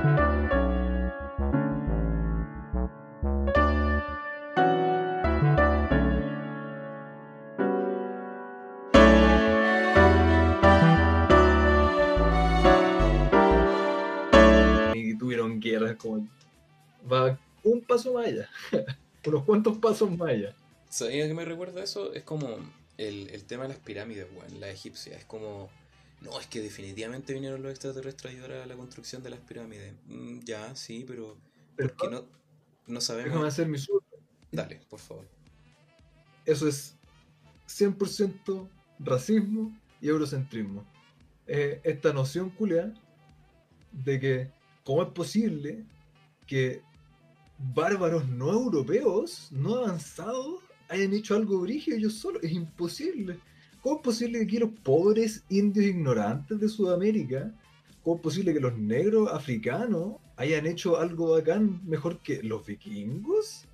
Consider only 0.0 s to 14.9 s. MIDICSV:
0, 0, Header, 1, 4, 480
1, 0, Start_track
1, 0, Tempo, 674157
1, 606, Time_signature, 4, 2, 24, 8
1, 10633, End_track
2, 0, Start_track
2, 0, Title_t, "String section"
2, 0, Program_c, 0, 48
2, 6368, Note_on_c, 0, 61, 117
2, 6368, Note_on_c, 0, 73, 119
2, 6820, Note_off_c, 0, 61, 0
2, 6820, Note_off_c, 0, 73, 0
2, 6853, Note_on_c, 0, 78, 117
2, 6854, Note_on_c, 0, 66, 107
2, 7302, Note_off_c, 0, 78, 0
2, 7303, Note_off_c, 0, 66, 0
2, 7324, Note_on_c, 0, 76, 87
2, 7326, Note_on_c, 0, 64, 83
2, 7518, Note_off_c, 0, 76, 0
2, 7519, Note_off_c, 0, 64, 0
2, 7569, Note_on_c, 0, 79, 119
2, 7571, Note_on_c, 0, 67, 106
2, 7761, Note_off_c, 0, 79, 0
2, 7762, Note_off_c, 0, 67, 0
2, 8291, Note_on_c, 0, 62, 104
2, 8292, Note_on_c, 0, 74, 121
2, 8740, Note_off_c, 0, 62, 0
2, 8740, Note_off_c, 0, 74, 0
2, 8764, Note_on_c, 0, 66, 93
2, 8765, Note_on_c, 0, 78, 115
2, 9216, Note_off_c, 0, 66, 0
2, 9217, Note_off_c, 0, 78, 0
2, 9243, Note_on_c, 0, 64, 83
2, 9243, Note_on_c, 0, 76, 91
2, 9436, Note_off_c, 0, 64, 0
2, 9436, Note_off_c, 0, 76, 0
2, 9488, Note_on_c, 0, 67, 97
2, 9489, Note_on_c, 0, 79, 95
2, 9679, Note_off_c, 0, 67, 0
2, 9679, Note_off_c, 0, 79, 0
2, 9720, Note_on_c, 0, 62, 102
2, 9720, Note_on_c, 0, 74, 118
2, 10069, Note_off_c, 0, 62, 0
2, 10069, Note_off_c, 0, 74, 0
2, 10633, End_track
3, 0, Start_track
3, 0, Title_t, "Grand piano"
3, 0, Program_c, 1, 0
3, 0, Control_c, 1, 64, 127
3, 0, Note_on_c, 1, 52, 40
3, 0, Note_on_c, 1, 54, 42
3, 0, Note_on_c, 1, 61, 49
3, 0, Note_on_c, 1, 62, 65
3, 0, Note_on_c, 1, 64, 66
3, 0, Note_on_c, 1, 66, 71
3, 0, Note_on_c, 1, 73, 56
3, 0, Note_on_c, 1, 74, 83
3, 0, Note_on_c, 1, 76, 81
3, 0, Note_on_c, 1, 78, 106
3, 113, Note_off_c, 1, 64, 0
3, 123, Note_off_c, 1, 74, 0
3, 123, Note_on_c, 1, 74, 72
3, 130, Note_off_c, 1, 76, 0
3, 131, Note_off_c, 1, 62, 0
3, 131, Note_on_c, 1, 62, 61
3, 352, Note_off_c, 1, 62, 0
3, 361, Note_off_c, 1, 73, 0
3, 361, Note_on_c, 1, 73, 70
3, 372, Note_off_c, 1, 61, 0
3, 372, Note_off_c, 1, 74, 0
3, 372, Note_on_c, 1, 61, 55
3, 374, Control_c, 1, 64, 0
3, 376, Note_off_c, 1, 78, 0
3, 377, Note_off_c, 1, 52, 0
3, 379, Note_off_c, 1, 54, 0
3, 380, Note_off_c, 1, 66, 0
3, 514, Control_c, 1, 64, 127
3, 1055, Note_off_c, 1, 73, 0
3, 1061, Note_off_c, 1, 61, 0
3, 1086, Note_on_c, 1, 50, 49
3, 1091, Note_on_c, 1, 57, 46
3, 1093, Note_on_c, 1, 61, 53
3, 1413, Note_off_c, 1, 50, 0
3, 1415, Note_off_c, 1, 57, 0
3, 1416, Note_off_c, 1, 61, 0
3, 2473, Note_on_c, 1, 73, 59
3, 2523, Note_off_c, 1, 73, 0
3, 2526, Note_on_c, 1, 74, 93
3, 2537, Note_on_c, 1, 62, 72
3, 2538, Control_c, 1, 64, 0
3, 2679, Control_c, 1, 64, 127
3, 3224, Note_off_c, 1, 62, 0
3, 3248, Note_on_c, 1, 52, 47
3, 3251, Note_on_c, 1, 78, 87
3, 3252, Note_on_c, 1, 54, 43
3, 3256, Note_on_c, 1, 61, 52
3, 3256, Note_on_c, 1, 66, 78
3, 3269, Note_off_c, 1, 74, 0
3, 3701, Note_off_c, 1, 78, 0
3, 3704, Note_off_c, 1, 66, 0
3, 3732, Note_on_c, 1, 76, 83
3, 3736, Note_on_c, 1, 64, 68
3, 3940, Note_off_c, 1, 52, 0
3, 3942, Note_off_c, 1, 54, 0
3, 3944, Note_off_c, 1, 61, 0
3, 3956, Note_off_c, 1, 64, 0
3, 3970, Note_on_c, 1, 74, 80
3, 3974, Note_on_c, 1, 62, 60
3, 3977, Note_off_c, 1, 76, 0
3, 4193, Note_off_c, 1, 74, 0
3, 4195, Note_off_c, 1, 62, 0
3, 4204, Note_on_c, 1, 50, 52
3, 4208, Note_on_c, 1, 73, 73
3, 4210, Note_on_c, 1, 57, 47
3, 4214, Note_on_c, 1, 61, 61
3, 4218, Control_c, 1, 64, 0
3, 4350, Control_c, 1, 64, 127
3, 4900, Note_off_c, 1, 73, 0
3, 4903, Note_off_c, 1, 61, 0
3, 5379, Note_off_c, 1, 50, 0
3, 5382, Note_off_c, 1, 57, 0
3, 5400, Note_on_c, 1, 55, 49
3, 5402, Note_on_c, 1, 59, 47
3, 5406, Note_on_c, 1, 61, 46
3, 5409, Note_on_c, 1, 66, 58
3, 5419, Control_c, 1, 64, 0
3, 5527, Control_c, 1, 64, 127
3, 6096, Note_off_c, 1, 55, 0
3, 6098, Note_off_c, 1, 59, 0
3, 6099, Note_off_c, 1, 61, 0
3, 6101, Note_off_c, 1, 66, 0
3, 6365, Note_on_c, 1, 57, 116
3, 6367, Note_on_c, 1, 62, 103
3, 6369, Note_on_c, 1, 64, 103
3, 6373, Note_on_c, 1, 73, 123
3, 6379, Control_c, 1, 64, 0
3, 6492, Control_c, 1, 64, 127
3, 7039, Note_off_c, 1, 57, 0
3, 7040, Note_off_c, 1, 62, 0
3, 7041, Note_off_c, 1, 64, 0
3, 7043, Note_off_c, 1, 73, 0
3, 7084, Note_on_c, 1, 55, 88
3, 7087, Note_on_c, 1, 64, 82
3, 7089, Note_on_c, 1, 66, 77
3, 7091, Note_on_c, 1, 74, 98
3, 7098, Control_c, 1, 64, 0
3, 7211, Control_c, 1, 64, 127
3, 7534, Note_off_c, 1, 55, 0
3, 7536, Note_off_c, 1, 64, 0
3, 7537, Note_off_c, 1, 66, 0
3, 7538, Note_off_c, 1, 74, 0
3, 7564, Note_on_c, 1, 55, 90
3, 7567, Note_on_c, 1, 64, 84
3, 7570, Note_on_c, 1, 67, 81
3, 7572, Note_on_c, 1, 74, 99
3, 8034, Note_off_c, 1, 64, 0
3, 8038, Note_off_c, 1, 74, 0
3, 8043, Note_on_c, 1, 54, 97
3, 8044, Note_on_c, 1, 62, 82
3, 8045, Note_on_c, 1, 64, 86
3, 8046, Note_off_c, 1, 55, 0
3, 8049, Note_off_c, 1, 67, 0
3, 8049, Note_on_c, 1, 74, 107
3, 8057, Control_c, 1, 64, 0
3, 8176, Control_c, 1, 64, 127
3, 8940, Note_off_c, 1, 54, 0
3, 8941, Note_off_c, 1, 62, 0
3, 8941, Note_off_c, 1, 64, 0
3, 8943, Note_off_c, 1, 74, 0
3, 9002, Note_on_c, 1, 54, 87
3, 9004, Note_on_c, 1, 62, 76
3, 9007, Note_on_c, 1, 64, 74
3, 9008, Note_on_c, 1, 73, 98
3, 9244, Note_off_c, 1, 54, 0
3, 9245, Note_off_c, 1, 62, 0
3, 9246, Note_off_c, 1, 64, 0
3, 9247, Note_off_c, 1, 73, 0
3, 9255, Control_c, 1, 64, 0
3, 9365, Control_c, 1, 64, 127
3, 9485, Note_on_c, 1, 55, 83
3, 9488, Note_on_c, 1, 62, 83
3, 9489, Note_on_c, 1, 64, 79
3, 9492, Note_on_c, 1, 70, 92
3, 10156, Note_off_c, 1, 55, 0
3, 10157, Note_off_c, 1, 62, 0
3, 10158, Note_off_c, 1, 64, 0
3, 10159, Note_off_c, 1, 70, 0
3, 10200, Note_on_c, 1, 57, 109
3, 10202, Note_on_c, 1, 62, 97
3, 10205, Note_on_c, 1, 64, 104
3, 10206, Note_on_c, 1, 73, 127
3, 10211, Control_c, 1, 64, 0
3, 10341, Control_c, 1, 64, 127
3, 10633, Note_off_c, 1, 57, 0
3, 10633, Note_off_c, 1, 62, 0
3, 10633, Note_off_c, 1, 64, 0
3, 10633, Note_off_c, 1, 73, 0
3, 10633, End_track
4, 0, Start_track
4, 0, Title_t, "FM bass"
4, 0, Program_c, 2, 39
4, 28, Note_on_c, 2, 50, 78
4, 114, Note_off_c, 2, 50, 0
4, 135, Note_on_c, 2, 38, 92
4, 331, Note_off_c, 2, 38, 0
4, 376, Note_on_c, 2, 35, 90
4, 770, Note_off_c, 2, 35, 0
4, 856, Note_on_c, 2, 37, 47
4, 905, Note_off_c, 2, 37, 0
4, 986, Note_on_c, 2, 37, 83
4, 1073, Note_off_c, 2, 37, 0
4, 1222, Note_on_c, 2, 33, 49
4, 1265, Note_off_c, 2, 33, 0
4, 1332, Note_on_c, 2, 33, 85
4, 1728, Note_off_c, 2, 33, 0
4, 1817, Note_on_c, 2, 35, 46
4, 1866, Note_off_c, 2, 35, 0
4, 1945, Note_on_c, 2, 35, 85
4, 2033, Note_off_c, 2, 35, 0
4, 2297, Note_on_c, 2, 37, 85
4, 2492, Note_off_c, 2, 37, 0
4, 2535, Note_on_c, 2, 38, 91
4, 2839, Note_off_c, 2, 38, 0
4, 2908, Note_on_c, 2, 38, 45
4, 2949, Note_off_c, 2, 38, 0
4, 3732, Note_on_c, 2, 38, 77
4, 3838, Note_off_c, 2, 38, 0
4, 3857, Note_on_c, 2, 50, 78
4, 3949, Note_off_c, 2, 50, 0
4, 3968, Note_on_c, 2, 38, 96
4, 4167, Note_off_c, 2, 38, 0
4, 4209, Note_on_c, 2, 35, 89
4, 4408, Note_off_c, 2, 35, 0
4, 6374, Note_on_c, 2, 35, 105
4, 6678, Note_off_c, 2, 35, 0
4, 6746, Note_on_c, 2, 40, 50
4, 6789, Note_off_c, 2, 40, 0
4, 7097, Note_on_c, 2, 40, 91
4, 7492, Note_off_c, 2, 40, 0
4, 7570, Note_on_c, 2, 40, 89
4, 7677, Note_off_c, 2, 40, 0
4, 7701, Note_on_c, 2, 52, 89
4, 7791, Note_off_c, 2, 52, 0
4, 7811, Note_on_c, 2, 40, 98
4, 8009, Note_off_c, 2, 40, 0
4, 8055, Note_on_c, 2, 38, 99
4, 8450, Note_off_c, 2, 38, 0
4, 8535, Note_on_c, 2, 33, 50
4, 8585, Note_off_c, 2, 33, 0
4, 8662, Note_on_c, 2, 33, 97
4, 9057, Note_off_c, 2, 33, 0
4, 9253, Note_on_c, 2, 31, 111
4, 9449, Note_off_c, 2, 31, 0
4, 9492, Note_on_c, 2, 34, 44
4, 9542, Note_off_c, 2, 34, 0
4, 9619, Note_on_c, 2, 34, 84
4, 9709, Note_off_c, 2, 34, 0
4, 10209, Note_on_c, 2, 35, 99
4, 10513, Note_off_c, 2, 35, 0
4, 10579, Note_on_c, 2, 40, 47
4, 10621, Note_off_c, 2, 40, 0
4, 10633, End_track
0, 0, End_of_file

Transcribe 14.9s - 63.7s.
y tuvieron guerras, como va un paso más allá, unos cuantos pasos más allá. ¿Sabía que me recuerda eso? Es como el, el tema de las pirámides, weón, la egipcia. Es como, no, es que definitivamente vinieron los extraterrestres a ayudar a la construcción de las pirámides. Mm, ya, sí, pero Pero ¿por qué no, no déjame sabemos? hacer mi sur. Dale, por favor. Eso es 100% racismo y eurocentrismo. Eh, esta noción culia de que, ¿cómo es posible que bárbaros no europeos, no avanzados, hayan hecho algo brígido ellos solos? Es imposible. ¿Cómo es posible que aquí los pobres indios ignorantes de Sudamérica, cómo es posible que los negros africanos hayan hecho algo bacán mejor que los vikingos?